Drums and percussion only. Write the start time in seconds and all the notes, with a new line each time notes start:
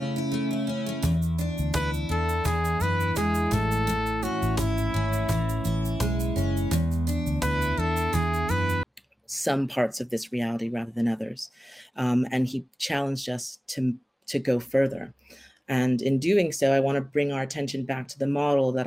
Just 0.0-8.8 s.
1.03 cajon bass, shaker
1.22 shaker
1.39 shaker
1.58 shaker
1.73 cajon bass, cajon slap, shaker
1.94 shaker
2.29 shaker
2.45 cajon bass, shaker
2.65 shaker
2.80 shaker
3.00 shaker
3.16 cajon bass, cajon slap, shaker
3.35 shaker
3.52 cajon bass, shaker
3.71 shaker
3.88 shaker
4.06 shaker
4.23 shaker
4.42 shaker
4.57 cajon bass, cajon slap, shaker
4.78 shaker
5.13 shaker
5.29 cajon bass, shaker
5.49 shaker
5.65 shaker
5.85 shaker
6.00 cajon bass, cajon slap, shaker
6.20 shaker
6.37 shaker
6.57 shaker
6.71 cajon bass, shaker
6.91 shaker
7.08 shaker
7.26 shaker
7.42 cajon bass, cajon slap, shaker
7.62 shaker
7.96 shaker
8.13 cajon bass, shaker
8.34 shaker
8.49 shaker
8.69 shaker